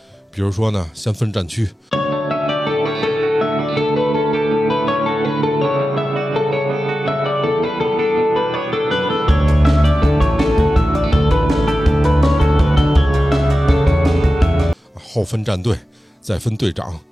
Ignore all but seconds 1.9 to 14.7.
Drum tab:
HH |----------|----------|----------|----------|
SD |----------|----------|----------|----------|
BD |----------|----------|----------|----------|

HH |xxxxxxxxxx|xxxxxxxxxx|xxxxxxxxxx|
SD |--o---o---|--o---o---|--o-o-o--o|
BD |o---oo-oo-|oo--o--ooo|o---oo-oo-|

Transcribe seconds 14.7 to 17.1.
后分战队，再分队长。